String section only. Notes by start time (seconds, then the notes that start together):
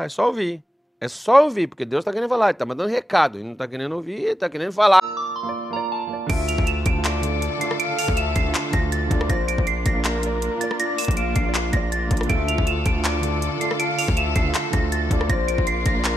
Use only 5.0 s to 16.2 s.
6.30 D3 D4 F4 A4
9.30 A#3
12.30 D3 A4
15.29 A#3 D4 F4